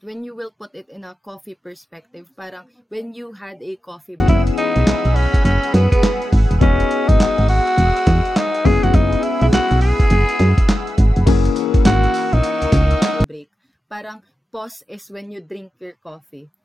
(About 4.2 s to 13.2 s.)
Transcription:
Already playing: grand piano E3 B3 C#4 G#4, analog synth pad G#4 F#5 B5 E6
4.28 fm bass F#1, tenor saxophone E4, kick, closed hi-hat
4.47 closed hi-hat
4.57 tenor saxophone D#4, closed hi-hat
4.76 fm bass B1, closed hi-hat
4.87 snare, clap, closed hi-hat
5.05 fm bass B1, closed hi-hat
5.15 tenor saxophone C#4, open hi-hat
5.34 kick, closed hi-hat
5.45 fm bass F#1, tenor saxophone C#4, closed hi-hat
5.64 closed hi-hat
5.73 fm bass F#2, tenor saxophone B3, snare, closed hi-hat
5.91 tenor saxophone B3, kick, closed hi-hat
6.03 snare, clap, closed hi-hat
6.22 closed hi-hat
6.32 fm bass G#1, kick, open hi-hat
6.51 fm bass D#1, closed hi-hat
6.60 fm bass E1, grand piano B3 D#4 F#4 G#4, tenor saxophone C#4, analog synth pad D#6 E6, kick, closed hi-hat
6.80 closed hi-hat
6.91 closed hi-hat
7.08 fm bass G#1, tenor saxophone D#4, kick, closed hi-hat
7.20 fm bass G#1, snare, clap, closed hi-hat
7.38 fm bass G#1, closed hi-hat
7.48 tenor saxophone F#4, open hi-hat
7.67 closed hi-hat
7.78 fm bass E1, closed hi-hat
7.96 closed hi-hat
8.07 fm bass E2, kick, snare, closed hi-hat
8.25 closed hi-hat
8.36 tenor saxophone D#4, snare, clap, closed hi-hat
8.55 closed hi-hat
8.64 fm bass F#1, grand piano B3 C#4 E4 G#4, analog synth pad G#4 B5 E6, tenor saxophone G#4, kick, open hi-hat
8.83 fm bass F1, tenor saxophone F#4, closed hi-hat
8.94 fm bass F#1, tenor saxophone D#4, kick, closed hi-hat
9.13 closed hi-hat
9.23 tenor saxophone E4, closed hi-hat
9.41 fm bass B1, tenor saxophone E4, closed hi-hat
9.53 tenor saxophone F#4, snare, clap, closed hi-hat
9.71 fm bass B1, closed hi-hat
9.81 tenor saxophone G#4, open hi-hat
10.00 kick, closed hi-hat
10.10 fm bass F#1, closed hi-hat
10.29 closed hi-hat
10.39 fm bass F#2, snare, closed hi-hat
10.58 kick, closed hi-hat
10.69 snare, clap, closed hi-hat
10.87 closed hi-hat
10.98 fm bass G#1, kick, closed hi-hat
11.16 fm bass F1, closed hi-hat
11.26 fm bass F#1, grand piano E3 A#3 C#4 G#4, analog synth pad A#4 F#5 C#6 E6, kick, closed hi-hat, crash, tambourine
11.45 closed hi-hat
11.56 closed hi-hat, tambourine
11.74 fm bass G#1, kick, closed hi-hat
11.85 fm bass G#1, tenor saxophone F#4, snare, clap, closed hi-hat, tambourine
12.04 closed hi-hat
12.14 open hi-hat, tambourine
12.33 fm bass A#1, tenor saxophone D#4, closed hi-hat
12.43 closed hi-hat, tambourine
12.62 fm bass C#2, closed hi-hat
12.72 fm bass C#2, kick, snare, closed hi-hat, tambourine
12.91 closed hi-hat
13.02 snare, clap, closed hi-hat, tambourine
13.20 fm bass G#1, closed hi-hat

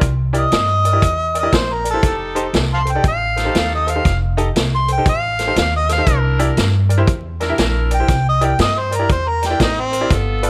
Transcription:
0.01 upright bass C2, kick, closed hi-hat
0.33 upright piano E4 G4 A#4 D5, closed hi-hat
0.39 harmonica D#5
0.52 upright bass G2, snare, closed hi-hat
0.85 upright piano A#4 D5, closed hi-hat
0.93 upright piano E4 G4 A#4 D5
1.02 upright bass E2, kick, closed hi-hat
1.35 upright piano A#4 D5, closed hi-hat
1.39 upright piano E4 G4 A#4, harmonica D#5
1.43 upright piano D5
1.53 upright bass A#1, harmonica C5, kick, snare, closed hi-hat
1.73 harmonica A#4
1.84 upright piano A#4 D5, closed hi-hat
1.91 upright piano E4 G4 A#4 C5, harmonica A4
2.03 upright bass F1, saxophone section D#4 G4 A4, kick, snare, closed hi-hat
2.35 upright piano D#4 G4 A4 C5, closed hi-hat
2.53 upright bass C2, snare, closed hi-hat
2.74 harmonica F5 A5 C6
2.85 upright piano A4 C5, closed hi-hat
2.91 upright piano D#4 A4, harmonica G5
2.96 upright piano G4 D5
3.04 upright bass A1, kick, closed hi-hat
3.08 harmonica F5
3.36 saxophone section D#4 G4 A4, upright piano A4 C5, snare, closed hi-hat
3.45 upright piano D#4 G4 A4 C5
3.55 upright bass D#2, harmonica F5, snare, closed hi-hat
3.75 harmonica D#5
3.87 upright piano A4 C5, closed hi-hat
3.91 upright piano G4, harmonica F5
3.95 upright piano D#4 A4 C5
4.05 upright bass F1, kick, snare, closed hi-hat
4.37 upright piano D#4 G4 A4 D#5, closed hi-hat
4.56 upright bass C2, snare, closed hi-hat
4.75 harmonica C6
4.88 upright piano A4 C5, closed hi-hat
4.93 harmonica G5
4.98 upright piano D#4 G4 A4 C5
5.06 upright bass A1, harmonica F5, kick, closed hi-hat
5.39 upright piano A4 C5, snare, closed hi-hat
5.47 upright piano D#4 G4 A4 C5
5.56 upright bass D#2, harmonica F5, snare, closed hi-hat
5.76 harmonica D#5
5.89 upright piano A4 C5, harmonica F5, snare, closed hi-hat
5.98 upright piano D#4 G4 A4 C5
6.06 upright bass C2, saxophone section D4 E4 A#4, kick, closed hi-hat
6.39 upright piano E4 G4 A#4 D5, closed hi-hat
6.57 upright bass G2, snare, closed hi-hat
6.89 upright piano A#4 D5, closed hi-hat
6.97 upright piano E4 G4 A#4 C5
7.07 upright bass E2, kick, closed hi-hat
7.40 saxophone section D4 E4 A#4, upright piano A#4 D5, snare, closed hi-hat
7.49 upright piano E4 G4 A#4 E5
7.58 upright bass A#1, snare, closed hi-hat
7.91 upright piano A#4 D5, closed hi-hat
7.95 harmonica G5
8.00 upright piano E4 G4 A#4 C5
8.08 upright bass C2, kick, snare, closed hi-hat
8.29 harmonica D#5
8.41 upright piano E4 G4 A#4 D5, closed hi-hat
8.45 harmonica G5
8.59 upright bass G2, harmonica D#5, snare, closed hi-hat
8.79 harmonica C5
8.91 upright piano A#4 D5, closed hi-hat
8.96 upright piano E4 A#4 D5, harmonica A#4
9.00 upright piano G4
9.09 upright bass E2, harmonica C5, kick, closed hi-hat
9.28 harmonica A#4
9.42 harmonica G4, upright piano A#4 D5, snare, closed hi-hat
9.50 upright piano E4 G4 A#4 D5
9.60 upright bass A1, harmonica D#4, kick, snare, closed hi-hat
9.80 harmonica C4
9.92 upright piano A#4 C5, closed hi-hat
10.01 upright piano E4 G4 A#4 D5
10.10 upright bass G1, saxophone section B3 F4 A4, kick, snare, closed hi-hat
10.43 upright piano F4 A4 B4 D5, closed hi-hat

